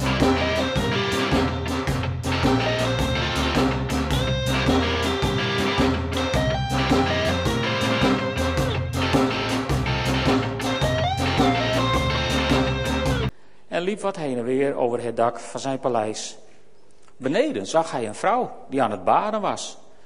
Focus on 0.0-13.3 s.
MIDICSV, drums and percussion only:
0, 0, Header, 1, 2, 480
1, 0, Start_track
1, 0, Tempo, 559180
1, 1606, Time_signature, 4, 2, 24, 8
1, 11407, End_track
2, 0, Start_track
2, 0, Title_t, "Drums"
2, 11, Note_on_c, 9, 38, 29
2, 97, Note_off_c, 9, 38, 0
2, 170, Note_on_c, 9, 36, 80
2, 171, Note_on_c, 9, 42, 76
2, 183, Note_on_c, 9, 38, 109
2, 256, Note_off_c, 9, 36, 0
2, 257, Note_off_c, 9, 42, 0
2, 269, Note_off_c, 9, 38, 0
2, 474, Note_on_c, 9, 42, 47
2, 486, Note_on_c, 9, 38, 32
2, 560, Note_off_c, 9, 42, 0
2, 572, Note_off_c, 9, 38, 0
2, 650, Note_on_c, 9, 36, 74
2, 654, Note_on_c, 9, 42, 73
2, 666, Note_on_c, 9, 38, 33
2, 735, Note_off_c, 9, 36, 0
2, 740, Note_off_c, 9, 42, 0
2, 752, Note_off_c, 9, 38, 0
2, 957, Note_on_c, 9, 42, 57
2, 969, Note_on_c, 9, 38, 31
2, 1043, Note_off_c, 9, 42, 0
2, 1055, Note_off_c, 9, 38, 0
2, 1130, Note_on_c, 9, 36, 76
2, 1134, Note_on_c, 9, 42, 61
2, 1146, Note_on_c, 9, 38, 75
2, 1215, Note_off_c, 9, 36, 0
2, 1220, Note_off_c, 9, 42, 0
2, 1232, Note_off_c, 9, 38, 0
2, 1439, Note_on_c, 9, 42, 55
2, 1451, Note_on_c, 9, 38, 33
2, 1525, Note_off_c, 9, 42, 0
2, 1537, Note_off_c, 9, 38, 0
2, 1608, Note_on_c, 9, 36, 74
2, 1609, Note_on_c, 9, 42, 84
2, 1621, Note_on_c, 9, 38, 34
2, 1694, Note_off_c, 9, 36, 0
2, 1695, Note_off_c, 9, 42, 0
2, 1707, Note_off_c, 9, 38, 0
2, 1916, Note_on_c, 9, 42, 49
2, 1928, Note_on_c, 9, 38, 30
2, 2002, Note_off_c, 9, 42, 0
2, 2014, Note_off_c, 9, 38, 0
2, 2085, Note_on_c, 9, 36, 74
2, 2086, Note_on_c, 9, 42, 71
2, 2098, Note_on_c, 9, 38, 93
2, 2171, Note_off_c, 9, 36, 0
2, 2172, Note_off_c, 9, 42, 0
2, 2184, Note_off_c, 9, 38, 0
2, 2390, Note_on_c, 9, 42, 56
2, 2402, Note_on_c, 9, 38, 32
2, 2476, Note_off_c, 9, 42, 0
2, 2488, Note_off_c, 9, 38, 0
2, 2564, Note_on_c, 9, 42, 78
2, 2565, Note_on_c, 9, 36, 79
2, 2576, Note_on_c, 9, 38, 30
2, 2650, Note_off_c, 9, 42, 0
2, 2651, Note_off_c, 9, 36, 0
2, 2662, Note_off_c, 9, 38, 0
2, 2877, Note_on_c, 9, 42, 59
2, 2889, Note_on_c, 9, 38, 31
2, 2963, Note_off_c, 9, 42, 0
2, 2975, Note_off_c, 9, 38, 0
2, 3045, Note_on_c, 9, 36, 60
2, 3046, Note_on_c, 9, 42, 73
2, 3058, Note_on_c, 9, 38, 83
2, 3131, Note_off_c, 9, 36, 0
2, 3132, Note_off_c, 9, 42, 0
2, 3144, Note_off_c, 9, 38, 0
2, 3345, Note_on_c, 9, 42, 63
2, 3357, Note_on_c, 9, 38, 34
2, 3431, Note_off_c, 9, 42, 0
2, 3443, Note_off_c, 9, 38, 0
2, 3523, Note_on_c, 9, 42, 85
2, 3524, Note_on_c, 9, 36, 83
2, 3535, Note_on_c, 9, 38, 32
2, 3609, Note_off_c, 9, 42, 0
2, 3610, Note_off_c, 9, 36, 0
2, 3621, Note_off_c, 9, 38, 0
2, 3829, Note_on_c, 9, 42, 61
2, 3841, Note_on_c, 9, 38, 29
2, 3915, Note_off_c, 9, 42, 0
2, 3927, Note_off_c, 9, 38, 0
2, 4003, Note_on_c, 9, 36, 76
2, 4005, Note_on_c, 9, 42, 68
2, 4017, Note_on_c, 9, 38, 96
2, 4089, Note_off_c, 9, 36, 0
2, 4091, Note_off_c, 9, 42, 0
2, 4103, Note_off_c, 9, 38, 0
2, 4312, Note_on_c, 9, 42, 58
2, 4324, Note_on_c, 9, 38, 27
2, 4398, Note_off_c, 9, 42, 0
2, 4410, Note_off_c, 9, 38, 0
2, 4484, Note_on_c, 9, 36, 82
2, 4485, Note_on_c, 9, 42, 72
2, 4497, Note_on_c, 9, 38, 35
2, 4570, Note_off_c, 9, 36, 0
2, 4571, Note_off_c, 9, 42, 0
2, 4583, Note_off_c, 9, 38, 0
2, 4788, Note_on_c, 9, 42, 51
2, 4801, Note_on_c, 9, 38, 27
2, 4874, Note_off_c, 9, 42, 0
2, 4886, Note_off_c, 9, 38, 0
2, 4961, Note_on_c, 9, 36, 69
2, 4961, Note_on_c, 9, 42, 63
2, 4973, Note_on_c, 9, 38, 88
2, 5047, Note_off_c, 9, 36, 0
2, 5047, Note_off_c, 9, 42, 0
2, 5059, Note_off_c, 9, 38, 0
2, 5262, Note_on_c, 9, 42, 53
2, 5274, Note_on_c, 9, 38, 31
2, 5348, Note_off_c, 9, 42, 0
2, 5360, Note_off_c, 9, 38, 0
2, 5436, Note_on_c, 9, 42, 77
2, 5440, Note_on_c, 9, 36, 87
2, 5448, Note_on_c, 9, 38, 36
2, 5522, Note_off_c, 9, 42, 0
2, 5525, Note_off_c, 9, 36, 0
2, 5534, Note_off_c, 9, 38, 0
2, 5746, Note_on_c, 9, 42, 46
2, 5758, Note_on_c, 9, 38, 27
2, 5832, Note_off_c, 9, 42, 0
2, 5844, Note_off_c, 9, 38, 0
2, 5918, Note_on_c, 9, 42, 72
2, 5920, Note_on_c, 9, 36, 77
2, 5930, Note_on_c, 9, 38, 106
2, 6004, Note_off_c, 9, 42, 0
2, 6006, Note_off_c, 9, 36, 0
2, 6016, Note_off_c, 9, 38, 0
2, 6221, Note_on_c, 9, 42, 53
2, 6233, Note_on_c, 9, 38, 33
2, 6307, Note_off_c, 9, 42, 0
2, 6319, Note_off_c, 9, 38, 0
2, 6397, Note_on_c, 9, 42, 77
2, 6398, Note_on_c, 9, 36, 74
2, 6409, Note_on_c, 9, 38, 31
2, 6482, Note_off_c, 9, 42, 0
2, 6484, Note_off_c, 9, 36, 0
2, 6494, Note_off_c, 9, 38, 0
2, 6702, Note_on_c, 9, 42, 54
2, 6714, Note_on_c, 9, 38, 32
2, 6788, Note_off_c, 9, 42, 0
2, 6800, Note_off_c, 9, 38, 0
2, 6879, Note_on_c, 9, 42, 60
2, 6880, Note_on_c, 9, 36, 69
2, 6891, Note_on_c, 9, 38, 85
2, 6965, Note_off_c, 9, 36, 0
2, 6965, Note_off_c, 9, 42, 0
2, 6977, Note_off_c, 9, 38, 0
2, 7187, Note_on_c, 9, 42, 59
2, 7199, Note_on_c, 9, 38, 33
2, 7273, Note_off_c, 9, 42, 0
2, 7285, Note_off_c, 9, 38, 0
2, 7357, Note_on_c, 9, 42, 80
2, 7360, Note_on_c, 9, 36, 83
2, 7369, Note_on_c, 9, 38, 36
2, 7443, Note_off_c, 9, 42, 0
2, 7446, Note_off_c, 9, 36, 0
2, 7455, Note_off_c, 9, 38, 0
2, 7665, Note_on_c, 9, 42, 53
2, 7677, Note_on_c, 9, 38, 29
2, 7750, Note_off_c, 9, 42, 0
2, 7762, Note_off_c, 9, 38, 0
2, 7835, Note_on_c, 9, 42, 87
2, 7840, Note_on_c, 9, 36, 86
2, 7847, Note_on_c, 9, 38, 97
2, 7921, Note_off_c, 9, 42, 0
2, 7925, Note_off_c, 9, 36, 0
2, 7933, Note_off_c, 9, 38, 0
2, 8144, Note_on_c, 9, 42, 52
2, 8156, Note_on_c, 9, 38, 30
2, 8230, Note_off_c, 9, 42, 0
2, 8242, Note_off_c, 9, 38, 0
2, 8322, Note_on_c, 9, 36, 80
2, 8322, Note_on_c, 9, 42, 71
2, 8334, Note_on_c, 9, 38, 32
2, 8407, Note_off_c, 9, 36, 0
2, 8408, Note_off_c, 9, 42, 0
2, 8420, Note_off_c, 9, 38, 0
2, 8629, Note_on_c, 9, 42, 59
2, 8641, Note_on_c, 9, 38, 28
2, 8715, Note_off_c, 9, 42, 0
2, 8727, Note_off_c, 9, 38, 0
2, 8803, Note_on_c, 9, 36, 68
2, 8803, Note_on_c, 9, 42, 63
2, 8815, Note_on_c, 9, 38, 81
2, 8889, Note_off_c, 9, 36, 0
2, 8889, Note_off_c, 9, 42, 0
2, 8901, Note_off_c, 9, 38, 0
2, 9109, Note_on_c, 9, 42, 60
2, 9121, Note_on_c, 9, 38, 32
2, 9194, Note_off_c, 9, 42, 0
2, 9207, Note_off_c, 9, 38, 0
2, 9283, Note_on_c, 9, 36, 79
2, 9284, Note_on_c, 9, 42, 76
2, 9296, Note_on_c, 9, 38, 30
2, 9369, Note_off_c, 9, 36, 0
2, 9370, Note_off_c, 9, 42, 0
2, 9382, Note_off_c, 9, 38, 0
2, 9590, Note_on_c, 9, 42, 52
2, 9602, Note_on_c, 9, 38, 31
2, 9676, Note_off_c, 9, 42, 0
2, 9688, Note_off_c, 9, 38, 0
2, 9765, Note_on_c, 9, 36, 74
2, 9765, Note_on_c, 9, 42, 79
2, 9778, Note_on_c, 9, 38, 102
2, 9850, Note_off_c, 9, 36, 0
2, 9851, Note_off_c, 9, 42, 0
2, 9863, Note_off_c, 9, 38, 0
2, 10068, Note_on_c, 9, 42, 51
2, 10080, Note_on_c, 9, 38, 34
2, 10154, Note_off_c, 9, 42, 0
2, 10166, Note_off_c, 9, 38, 0
2, 10244, Note_on_c, 9, 42, 72
2, 10245, Note_on_c, 9, 36, 79
2, 10256, Note_on_c, 9, 38, 31
2, 10330, Note_off_c, 9, 42, 0
2, 10331, Note_off_c, 9, 36, 0
2, 10342, Note_off_c, 9, 38, 0
2, 10554, Note_on_c, 9, 42, 51
2, 10566, Note_on_c, 9, 38, 27
2, 10640, Note_off_c, 9, 42, 0
2, 10652, Note_off_c, 9, 38, 0
2, 10725, Note_on_c, 9, 42, 68
2, 10727, Note_on_c, 9, 36, 72
2, 10737, Note_on_c, 9, 38, 82
2, 10811, Note_off_c, 9, 42, 0
2, 10813, Note_off_c, 9, 36, 0
2, 10823, Note_off_c, 9, 38, 0
2, 11032, Note_on_c, 9, 42, 58
2, 11044, Note_on_c, 9, 38, 32
2, 11117, Note_off_c, 9, 42, 0
2, 11129, Note_off_c, 9, 38, 0
2, 11206, Note_on_c, 9, 42, 76
2, 11207, Note_on_c, 9, 36, 76
2, 11219, Note_on_c, 9, 38, 33
2, 11292, Note_off_c, 9, 42, 0
2, 11293, Note_off_c, 9, 36, 0
2, 11304, Note_off_c, 9, 38, 0
2, 11407, End_track
0, 0, End_of_file